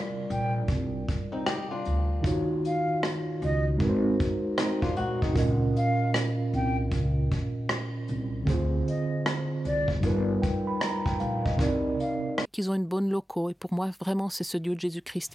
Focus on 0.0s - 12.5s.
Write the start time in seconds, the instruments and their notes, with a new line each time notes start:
Already playing: tine electric piano C3 G3 D4 F4 A#4 D5
0.30 upright bass A#1, flute G5, closed hi-hat
0.68 upright bass C2, kick, closed hi-hat
1.08 kick, closed hi-hat
1.32 nylon-string guitar C4 D#4
1.46 nylon-string guitar D#4 G4, cross-stick, closed hi-hat
1.71 nylon-string guitar D4 F4
1.85 upright bass D2, closed hi-hat
2.21 upright bass D#2, tine electric piano D#3 D#4 F4, kick, closed hi-hat
2.26 tine electric piano F#4 C#5
2.65 flute F5, closed hi-hat
3.03 cross-stick, closed hi-hat
3.42 upright bass C#2, flute D#5, closed hi-hat
3.77 upright bass G#1, tine electric piano G#3 D#4 F#4, kick, closed hi-hat
3.82 tine electric piano A#4 B4
3.90 tine electric piano C5
4.20 kick, closed hi-hat
4.58 nylon-string guitar C4 D#4, cross-stick, closed hi-hat
4.82 nylon-string guitar D4 F4, kick
4.96 upright bass A#1, nylon-string guitar D#4 F#4, closed hi-hat
5.22 nylon-string guitar C4 D#4, kick
5.32 upright bass C#2, tine electric piano A#2 C#4 F4, kick
5.37 tine electric piano A#4 D#5, closed hi-hat
5.76 flute F5, closed hi-hat
6.14 cross-stick, closed hi-hat
6.53 upright bass C2, flute G5, closed hi-hat
6.91 upright bass C#2, kick, closed hi-hat
7.31 kick, closed hi-hat
7.69 cross-stick, closed hi-hat
8.08 upright bass C2, closed hi-hat
8.44 upright bass D2, tine electric piano D3 C4 E4, kick
8.48 tine electric piano G#4 C5, closed hi-hat
8.53 tine electric piano F4
8.88 flute D#5, closed hi-hat
9.26 cross-stick, closed hi-hat
9.65 upright bass C2, flute D5, closed hi-hat
9.88 kick
10.01 upright bass G1, tine electric piano G3 D#4 F4, kick, closed hi-hat
10.05 tine electric piano A#4 B4
10.42 tine electric piano G5, kick, closed hi-hat
10.67 tine electric piano B5
10.80 tine electric piano A#5, cross-stick, closed hi-hat
11.06 tine electric piano G5, kick
11.20 upright bass A#1, tine electric piano F5, closed hi-hat
11.45 tine electric piano D#5, kick
11.56 upright bass C2, tine electric piano C3 C4 D#4, kick, closed hi-hat
11.60 tine electric piano A#4 D5
12.00 flute F5, closed hi-hat
12.38 cross-stick, closed hi-hat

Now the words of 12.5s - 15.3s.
qu'ils ont une bonne loco. Et pour moi, vraiment, c'est ce Dieu de Jésus-Christ